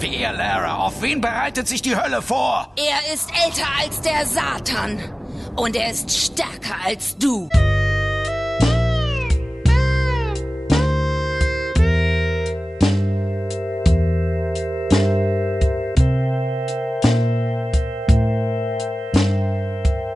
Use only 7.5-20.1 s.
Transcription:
<<
  \new Staff \with { instrumentName = "Harmonica" } { \time 12/8 \key c \mixolydian \tempo 4. = 57 ees''4 e''8 e''4 r8 c''4 r8 c''4. | bes'4 r1 r4 | r1. | }
  \new Staff \with { instrumentName = "Tonewheel organ" } { \time 12/8 \key c \mixolydian <f' aes' b' des''>8 <e' g' bes' c''>1~ <e' g' bes' c''>4. | <g' bes' c'' e''>1. | <bes' c'' e'' g''>1. | }
  \new Staff \with { instrumentName = "Fingered electric bass" } { \clef bass \time 12/8 \key c \mixolydian g,,4. bes,,4. c,4. d,4. | e,4. g,4. e,4. g,4. | c4. bes,4. a,4. g,4. | }
  \new DrumStaff \with { instrumentName = "Drums" } \drummode { \time 12/8 <hh bd>4 hh8 <hh sn>4 <hh bd>8 <hh bd sn>4 hh8 <hh sn>4 <hh bd>8 | <hh bd>4 hh8 <hh sn>4 hh8 <hh bd>4 hh8 <hh sn>4 <hh bd>8 | <hh bd>4 hh8 <hh sn>4 <hh bd>8 <hh bd>4 hh8 <hh sn>4 <hh bd>8 | }
>>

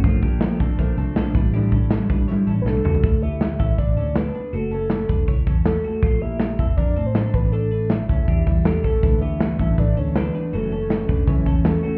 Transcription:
<<
  \new Staff \with { instrumentName = "Soft synth lead" } { \time 4/4 \key d \major \tempo 4 = 160 r1 | r2 r8. r32 b'32 a'8 a'8~ | a'8 e''4 e''8 d''4 b'4 | a'8 a'4. r4 a'8 a'8~ |
a'8 e''4 e''8 d''8. c''8. b'8 | a'4 e''2 a'8 a'8~ | a'8 e''4 e''8 d''8 cis''8 b'4 | a'8 a'4. r4 a'8 a'8 | }
  \new Staff \with { instrumentName = "Clean electric guitar" } { \time 4/4 \key d \major <a f'>8 <bes g'>4 <c' a'>8 <d' bes'>8 <c' a'>8 <d' a'>8 <d' b'>8 | <d' g'>8 <cis' a'>4 <d' b'>8 <e' cis''>8 <cis' a'>8 <d' a'>8 <a fis'>8 | <a e'>8 <b g'>4 <cis' a'>8 <d' b'>8 <cis' a'>8 <d' a'>8 <d' b'>8 | <a fis'>8 <cis' a'>4 <d' b'>8 <e' cis''>8 <cis' a'>8 <cis' a'>8 <a fis'>8 |
<a f'>8 <bes g'>4 <c' a'>8 <d' bes'>8 <c' a'>8 <d' a'>8 <d' b'>8 | <d' a'>8 <d' b'>4 <cis' a'>8 <d' g'>8 <g e'>8 <d' g'>8 <cis' a'>8 | <a e'>8 <b g'>4 <cis' a'>8 <d' b'>8 <cis' a'>8 <d' a'>8 <d' b'>8 | <a fis'>8 <cis' a'>4 <d' b'>8 <e' cis''>8 <cis' a'>8 <cis' a'>8 <a fis'>8 | }
  \new Staff \with { instrumentName = "Steel-string acoustic guitar" } { \time 4/4 \key d \major <bes, f a d'>8 <f a d'>8 <bes, f a d'>8 <f a d'>8 <bes, f a d'>8 <f a d'>8 <bes, f a d'>8 <g d' e'>8 | <a, d g d' e'>8 <g d' e'>8 <d g d' e'>8 <g d' e'>8 <a, d g d' e'>8 <g d' e'>8 <d g d' e'>8 <g d' e'>8 | r1 | r1 |
r1 | r1 | <d e a d'>8 <e a d'>8 <d e a d'>8 <e a d'>8 <d e a d'>8 <e a d'>8 <d e a d'>8 <e a d'>8 | <fis, cis e a cis'>8 <e a cis'>8 <cis e a cis'>8 <e a cis'>8 <fis, cis e a cis'>8 <e a cis'>8 <cis e a cis'>8 <e a cis'>8 | }
  \new Staff \with { instrumentName = "Fingered electric bass" } { \clef bass \time 4/4 \key d \major bes,,2~ bes,,8 c,8 bes,,8 a,,8~ | a,,2~ a,,8 a,,8 b,,8 cis,8 | d,4. a,,8 a,,8 d,4 r8 | fis,,4. e,,8 cis,8 e,4 r8 |
bes,,4. f,,8 f,8 a,4 a,,8~ | a,,4. d,8 e,8 e,4 r8 | d,4. a,,8 a,,8 d,4 r8 | fis,,4. e,,8 cis,8 e,4 r8 | }
  \new DrumStaff \with { instrumentName = "Drums" } \drummode { \time 4/4 <hh bd>8 <hh bd>8 <hh sn>8 <hh bd>8 <hh bd>8 hh8 <hh sn>8 <hh bd>8 | hh8 <hh bd>8 <hh sn>8 <hh bd>8 hh8 hh8 sn8 toml16 tomfh16 | <hh bd>8 hh8 <hh sn>8 <hh bd>8 <hh bd>8 hh8 <hh sn>8 hh8 | hh8 hh8 <hh sn>8 <hh bd>8 <hh bd>8 <hh bd>8 <hh sn>8 hh8 |
<hh bd>8 hh8 <hh sn>8 <hh bd>8 <hh bd>8 hh8 <hh sn>8 <hh bd>8 | hh8 hh8 <hh sn>8 <hh bd>8 <hh bd>8 <hh bd>8 <hh sn>8 <hh bd>8 | <hh bd>8 hh8 <hh sn>8 <hh bd>8 <hh bd>8 hh8 <hh sn>8 hh8 | hh8 hh8 <hh sn>8 <hh bd>8 <hh bd>8 <hh bd>8 <hh sn>8 hh8 | }
>>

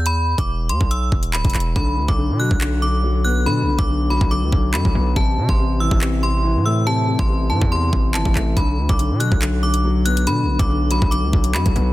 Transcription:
<<
  \new Staff \with { instrumentName = "Synth bell" } { \time 4/4 \key b \phrygian \tempo 4 = 141 b''8. d'''8. c'''8 e'''4 b''4 | b''8. d'''8. fis'''4 d'''4 fis'''8 | b''8. d'''8. b''8 d'''4 b''4 | a''8. c'''8. e'''4 c'''4 e'''8 |
a''8. c'''8. a''8 c'''4 a''4 | b''8. d'''8. fis'''4 d'''4 fis'''8 | b''8. d'''8. b''8 d'''4 b''4 | }
  \new Staff \with { instrumentName = "Grand piano" } { \clef bass \time 4/4 \key b \phrygian r1 | d8 d8 d8 fis8 d8 d8 fis8 b8 | d8 d8 d8 fis8 d8 d8 fis8 b8 | c8 c8 c8 e8 c8 c8 e8 a8 |
c8 c8 c8 e8 c8 c8 e8 a8 | d8 d8 d8 fis8 d8 d8 fis8 b8 | d8 d8 d8 fis8 d8 d8 fis8 b8 | }
  \new Staff \with { instrumentName = "808-style bass" } { \clef bass \time 4/4 \key b \phrygian e,8. e,,8. e,16 b,,8. e,,8 d,,16 e,,16 e,,8 | b,,8 d,16 b,,8 b,8 b,,2~ b,,16 | b,16. b,,16. b,,4 b,,8 d,16 b,,8 fis,16 b,,16 b,,8 | a,,8 c16 a,,4 a,,4. a,8.~ |
a,8. a,,8. a,16 e,8. a,,8 g,,16 a,,16 a,,8 | b,,8 d,16 b,,8 b,8 b,,2~ b,,16 | b,16. b,,16. b,,4 b,,8 d,16 b,,8 fis,16 b,,16 b,,8 | }
  \new DrumStaff \with { instrumentName = "Drums" } \drummode { \time 4/4 hh8. <hh bd>16 r8 hh16 bd16 hh8 bd16 hh16 hc16 <hh bd>32 hh32 <hc hh>32 hh16. | bd8. bd16 r8. bd16 hc4 r4 | r8. bd16 r8. bd16 r8 bd8 hc16 bd8. | bd8. bd16 r8. bd16 hc4 r4 |
r8. bd16 r8. bd16 r8 bd8 hc16 bd16 hc8 | <hh bd>8. <hh bd>16 hh8 hh16 bd16 <hc hh>8. hh16 r8 hh16 hh16 | hh8. <hh bd>16 r8 hh16 bd16 hh8 bd16 hh16 hc16 <hh bd>16 hh8 | }
>>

